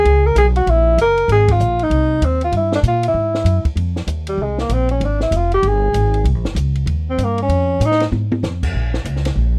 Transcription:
Already playing: G#4
0.05 C#2, ride
0.26 A#4
0.35 B1 G#4, hi-hat pedal, ride
0.56 F#4, ride
0.66 A#1 E4, ride
0.98 F#1 A#4, hi-hat pedal, ride
1.18 ride
1.28 G#1 G#4, ride
1.48 F4, kick, ride
1.60 A#1, hi-hat pedal
1.79 D#4, ride
1.90 C2, ride
2.21 D#2 C4, hi-hat pedal, ride
2.41 F4, ride
2.52 G2, ride
2.56 E4
2.72 D4, snare
2.83 A#2, hi-hat pedal, ride
2.88 F4
3.03 ride
3.08 E4
3.14 G#2
3.35 snare
3.44 F#2, hi-hat pedal, ride
3.65 muted upright bass stroke, kick, ride
3.76 F2, ride
3.96 snare
4.07 D#2, hi-hat pedal, ride
4.27 G3, ride
4.38 C2
4.42 G#3
4.58 A#3, snare
4.69 A#1, hi-hat pedal, ride
4.73 C4
4.89 C#4, ride
5.00 G#1, ride
5.05 D4
5.20 E4, snare
5.31 F1, hi-hat pedal, ride
5.36 F4
5.52 G4, ride
5.63 G1, ride
5.67 G#4
5.93 G#1, hi-hat pedal, ride
6.14 ride
6.24 C2, ride
6.34 A#1
6.45 G1, snare
6.55 C#2, hi-hat pedal, ride
6.75 ride
6.86 D#2, ride
7.10 C4
7.18 G2, hi-hat pedal, ride
7.24 A#3
7.38 ride
7.42 C#4
7.49 F2, ride
7.80 A2, hi-hat pedal, ride
7.86 D#4
7.92 snare
8.00 snare, ride
8.12 G#2, high tom
8.32 high tom
8.43 F2, snare, hi-hat pedal
8.63 kick, crash
8.74 A#1
8.94 snare
9.05 C#2, hi-hat pedal, ride
9.16 snare
9.25 snare, ride
9.36 A#1

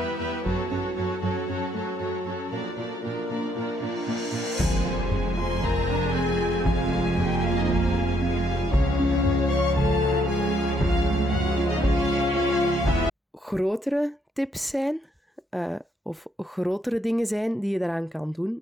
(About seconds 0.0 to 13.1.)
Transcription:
Already playing: G3 B3 E4 G4 B4 E5
0.18 E2 B3 G4 B4 E5
0.43 F#2 F#3 C#4 F#4 A4 C#5, taiko
0.69 F#2 F#3 C#4 F#4 A4 C#5
0.96 F#2 F#3 F#4 A4 C#5
1.22 F#2 F#3 F#4 A4 C#5
1.48 F#2 F#3 C#4 F#4 A4 C#5
1.74 F#2 F#3 A3 F#4 A4 C#5
1.99 F#2 F#3 F#4 A4 C#5
2.26 F#2 F#3 C#4 F#4 A4 C#5
2.51 A#2 F3 A#3 D4 F4 A#4 D5, cymbal swell
2.77 A#2 F3 D4 F4 A#4 D5
3.03 A#2 F3 D4 A#4 D5
3.29 A#2 F3 A#3 D4 A#4 D5
3.56 A#2 F3 D4 F4 A#4 D5
3.81 A#2 F3 D4 A#4 D5
4.07 A#2 F3 A#3 D4 A#4 D5
4.33 A#2 F3 D4 F4 A#4 D5
4.58 F1 F2 F3 G#3 C4 F4 G#4 C5 G#5, taiko, impact
4.85 G3 F4
5.11 G#3, taiko low-mid
5.37 A#3 F4 C5 C6
5.62 F3 C4 A#4 A#5, taiko
5.89 D4
6.14 C4 G#4 G#5
6.65 F3 G#3 F4 F5, taiko
6.92 F4
7.17 A#3 G4 G5, taiko low-mid
7.44 F4 F5
7.57 D#4 D#5
7.69 F3 F4 F5, taiko
8.22 G#3 C4 F4 F5
8.48 G3
8.72 C#2 C#3 F3 G#3 C#4 F4 C#5 F5, taiko
8.99 A3 C#4
9.25 G#3, taiko low-mid
9.50 F3 C#4 C#5 C#6
9.76 C#3 F3 A4 A5, taiko
10.03 F#3
10.26 G#3 G#4 G#5
10.54 F3
10.79 C#3 G#3 F4 F5, taiko
11.06 A3 C#4
11.31 G#3 F#4 F#5, taiko low-mid
11.56 C#4 F4 F5
11.70 D#4 D#5
11.83 C#3 C#4 F4 F5, taiko
12.34 G#3 F4 F5
12.86 E1 E2 E3 G#3 B3 E4 G#4 B4 E5 G#5, taiko

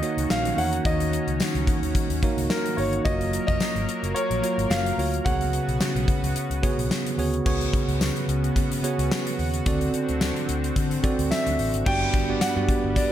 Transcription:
Already playing: D#3 A#3 C#4 D#4 F#4 C#5 D#5
0.02 A#3 D#4 F#4 C#5, closed hi-hat
0.17 C#2, closed hi-hat
0.30 A#1 F5, snare, tambourine
0.45 closed hi-hat
0.57 E2 A#3 D#4 F#4 C#5 F#5, open hi-hat
0.73 closed hi-hat
0.85 D#2 D#3 A#3 D#4 F#4 C#5 D#5, kick, closed hi-hat
1.00 closed hi-hat
1.13 closed hi-hat
1.27 C#2, closed hi-hat
1.40 snare, tambourine
1.55 C#2, closed hi-hat
1.67 kick, closed hi-hat
1.82 D#2, closed hi-hat
1.95 kick, closed hi-hat
2.10 D#2, closed hi-hat
2.23 A#3 D#4 F#4 C#5, kick, closed hi-hat
2.37 C#2, closed hi-hat
2.50 A#4, snare, tambourine
2.66 closed hi-hat
2.77 G1 A#3 D#4 F#4 C#5, open hi-hat
2.93 closed hi-hat
3.05 F#1 F#3 A#3 F4 F#4 A#4 C#5 D#5, kick, closed hi-hat
3.21 closed hi-hat
3.33 closed hi-hat
3.47 F1 D#5, kick, closed hi-hat
3.60 snare, tambourine
3.75 G#1, closed hi-hat
3.89 closed hi-hat
4.03 F#1, closed hi-hat
4.15 C#5, closed hi-hat
4.30 A#1, closed hi-hat
4.42 A#3 F4 F#4 C#5, closed hi-hat
4.58 G#1, closed hi-hat
4.70 F#1 F5, snare, tambourine
4.86 closed hi-hat
4.98 D2 A#3 F4 F#4 C#5, open hi-hat
5.14 closed hi-hat
5.25 C#2 C#3 B3 F#4 G#4 C#5 F#5, kick, closed hi-hat
5.41 closed hi-hat
5.53 closed hi-hat
5.68 B1, closed hi-hat
5.80 snare, tambourine
5.95 B1, closed hi-hat
6.08 kick, closed hi-hat
6.23 C#2, closed hi-hat
6.36 closed hi-hat
6.50 C#2, closed hi-hat
6.62 B3 F#4 G#4 C#5, kick, closed hi-hat
6.78 B1, closed hi-hat
6.91 snare, tambourine
7.06 closed hi-hat
7.18 D2 B3 F#4 G#4 C#5, open hi-hat
7.34 closed hi-hat
7.45 C#2 C#3 B3 F#4 G#4 C#5, kick, crash
7.61 closed hi-hat
7.73 kick, closed hi-hat
7.88 C#2, closed hi-hat
8.01 snare, tambourine
8.16 closed hi-hat
8.28 C#2, closed hi-hat
8.44 closed hi-hat
8.56 C#3, kick, closed hi-hat
8.72 closed hi-hat
8.83 B3 F#4 G#4 C#5, closed hi-hat
8.98 C#2, closed hi-hat
9.12 snare, tambourine
9.27 closed hi-hat
9.39 D#2, open hi-hat
9.54 closed hi-hat
9.66 D2 D3 C4 F#4 A4 D5, kick, closed hi-hat
9.81 closed hi-hat
9.94 closed hi-hat
10.09 D2, closed hi-hat
10.21 snare, tambourine
10.36 closed hi-hat
10.49 D2, closed hi-hat
10.64 closed hi-hat
10.76 D3, kick, closed hi-hat
10.91 closed hi-hat
11.03 C4 F#4 A4 D5, kick, closed hi-hat
11.19 D2, closed hi-hat
11.31 E5, snare, tambourine
11.47 D2, closed hi-hat
11.59 A1, open hi-hat
11.74 G#1, closed hi-hat
11.85 G2 G3 B3 D4 F#4 G4 B4 D5 G5, kick, crash
12.13 G1 D4 G4, kick, closed hi-hat
12.29 B3 D4 F#4 G4 D5
12.41 F#5, snare, closed hi-hat, tambourine
12.56 G2 B3 D4 F#4 G4 D5
12.69 kick, closed hi-hat
12.84 G1
12.95 G3 D4 G4 D5, kick, closed hi-hat

